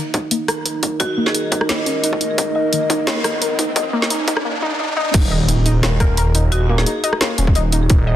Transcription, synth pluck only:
Already playing: D#3
0.14 D#4
0.31 A#3
0.48 A#4
0.66 A#4
0.83 D#4
1.00 D#5
1.17 A#3
1.35 D#4
1.52 D#4
1.69 A#3
1.86 C#4
2.04 D#4
2.21 D#4
2.38 D#4
2.55 D#5
2.73 D#3
2.90 D#4
3.07 A#3
3.24 A#4
3.42 A#4
3.59 D#4
3.76 D#5
3.93 A#3
4.11 D#4
4.28 D#4
4.45 A#3
4.62 D#4
4.79 D#4
4.97 D#4
5.14 D#4
5.31 D#5
5.49 D#3
5.66 D#4
5.83 A#3
6.00 A#4
6.18 A#4
6.35 D#4
6.52 D#5
6.69 A#3
6.87 D#4
7.04 D#4
7.21 A#3
7.38 C#4
7.55 D#4
7.73 D#4
7.90 D#4
8.07 D#5

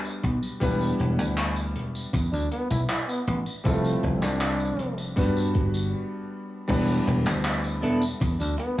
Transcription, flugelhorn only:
2.33 D4
2.51 B3
2.70 E4
2.89 E4
3.08 B3
3.27 B3
3.65 A3
4.22 D4
8.40 D4
8.59 B3

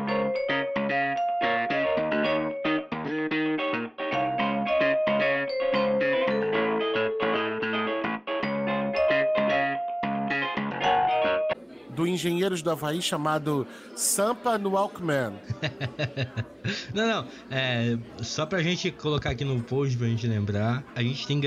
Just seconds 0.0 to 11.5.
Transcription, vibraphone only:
0.09 C5
0.36 C#5
0.91 F5
1.17 F5
1.72 D#5
2.26 C#5
4.14 F5
4.68 D#5
5.22 C#5
5.49 C5
5.76 C5
6.31 A4
8.44 C#5
8.96 D#5
9.50 F5
10.30 G#5
10.84 F#5
11.11 D#5

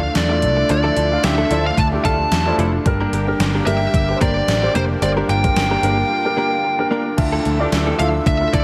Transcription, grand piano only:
Already playing: D3 A3 D4 E4 F4 C5 D5
0.30 A3 D4 E4 F4 E5
0.69 D3 A3 D4 E4 F4 D5
1.12 A3 D4 E4 F4 F5
1.51 A3 D4 E4 F4 D5
1.92 A3 D4 E4 F4 G4
2.46 A3 D4 E4 F4 D5
2.86 G2 D4 G4 A#4
3.27 D4 G4 A#4
3.66 D4 G4 A#4
4.09 D4 G4 B4
4.16 C5
4.62 D4 G4 C5
5.02 G2 D4 G4 C5
5.43 D4 G4 A#4
5.83 D4 G4 A#4
6.25 D4 G4 A#4
6.79 D4 G4 A#4
7.17 D3 D4 E4 F4 A4 E5
7.59 D4 E4 F4 A4 D5
7.98 D4 E4 F4 A4 E5
8.41 D4 E4 F4 A4 E5

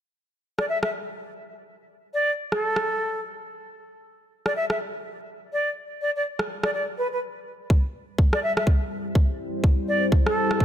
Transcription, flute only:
0.59 D5
0.68 E5
0.83 E5
2.13 D5
2.52 A4
4.46 D5
4.56 E5
4.70 E5
5.52 D5
6.01 D5
6.15 D5
6.63 D5
6.73 D5
6.98 B4
7.12 B4
8.33 D5
8.43 E5
8.57 E5
9.88 D5
10.27 A4

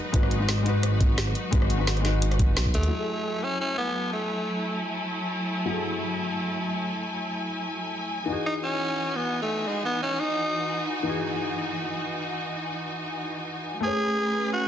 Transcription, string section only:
Already playing: F#3 D#4 F#4 B4
2.91 F#3 A3 E4 G#5
8.29 E3 D#4 F#4
13.84 A3 C#4 G#4 B4

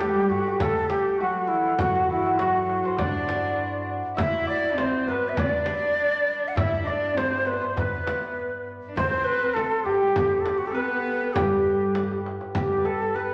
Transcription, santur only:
Already playing: A4 B4
0.01 G4
0.09 G4
0.16 G4
0.23 G4
0.31 G4
0.39 G4
0.47 G4
0.61 A4
0.83 A4
0.91 G4
1.20 F#4
1.80 F#4
1.87 F#4
1.95 F#4
2.03 F#4
2.10 F#4
2.18 F#4
2.26 F#4
2.34 E4
2.41 F#4
2.85 C5
2.99 D5
4.17 E5
4.47 D5
4.78 C5
5.08 B4
5.39 D5
6.57 E5
6.87 D5
7.17 C5
7.25 C5
7.31 C5
7.40 C5
7.46 C5
7.53 C5
7.61 C5
7.76 B4
8.97 C5
9.04 C5
9.11 C5
9.18 C5
9.25 C5
9.33 C5
9.41 C5
9.56 A4
9.86 G4
9.94 G4
10.02 G4
10.08 G4
10.16 G4
10.24 G4
10.67 A4
10.74 B4
11.36 G4
12.55 G4
12.78 B4
12.85 A4
13.16 B4

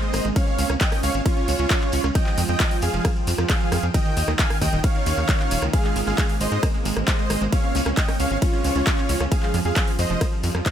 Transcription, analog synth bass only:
0.14 G#1
0.25 G#1
0.58 C#2
0.70 C#2
1.03 C#2
1.14 G#1
1.48 C#2
1.59 C#2
1.93 C#2
2.04 C#2
2.38 F2
2.49 F2
2.82 F2
2.94 F1
3.27 F2
3.38 F2
3.72 F2
3.83 F2
4.17 D#2
4.28 D#2
4.62 D#2
4.73 D#1
5.06 D#2
5.18 D#2
5.51 D#1
5.62 C#2
5.96 G#1
6.07 G#1
6.41 G#1
6.52 G#2
6.85 G#1
6.97 G#1
7.30 G#1
7.41 G#1
7.75 C#2
7.86 C#2
8.20 C#2
8.31 G#1
8.64 C#2
8.76 C#2
9.09 C#2
9.20 C#2
9.54 F2
9.65 F2
9.99 F2
10.10 F1
10.43 F2
10.55 F2

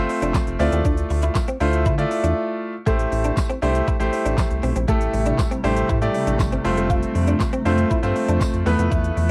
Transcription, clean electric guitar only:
0.10 muted clean electric guitar stroke
0.22 D4
0.35 muted clean electric guitar stroke
0.60 C4
0.73 C4
0.85 D4
1.10 muted clean electric guitar stroke
1.23 E4
1.36 muted clean electric guitar stroke
1.48 C4
1.61 D4
1.86 E4
2.11 muted clean electric guitar stroke
2.24 D4
2.87 A3
3.12 muted clean electric guitar stroke
3.25 D4
3.37 muted clean electric guitar stroke
3.50 C4
3.62 D4
3.88 E4
4.13 muted clean electric guitar stroke
4.25 D4
4.38 muted clean electric guitar stroke
4.63 C4
4.76 C4
4.88 A3
5.13 muted clean electric guitar stroke
5.26 D4
5.39 muted clean electric guitar stroke
5.51 C4
5.64 D4
5.89 E4
6.15 muted clean electric guitar stroke
6.27 D4
6.52 C4
6.65 muted clean electric guitar stroke
6.77 A3
6.90 F4
7.15 muted clean electric guitar stroke
7.28 D4
7.40 muted clean electric guitar stroke
7.53 C4
7.66 D4
7.91 E4
8.16 muted clean electric guitar stroke
8.29 D4
8.41 muted clean electric guitar stroke
8.66 B3
8.79 B3
8.92 E4
9.17 muted clean electric guitar stroke

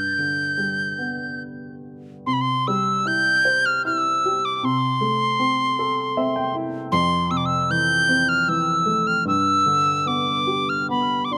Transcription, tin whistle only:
Already playing: G6
2.26 C6
2.33 B5
2.41 C6
2.67 E6
3.07 G6
3.66 F6
3.86 E6
4.45 D6
4.56 D6
4.65 C6
6.92 C6
7.31 E6
7.37 D6
7.46 E6
7.71 G6
8.29 F6
8.49 E6
9.07 F6
9.28 E6
10.07 D6
10.69 F6
10.90 B5
11.25 D6
11.33 C6

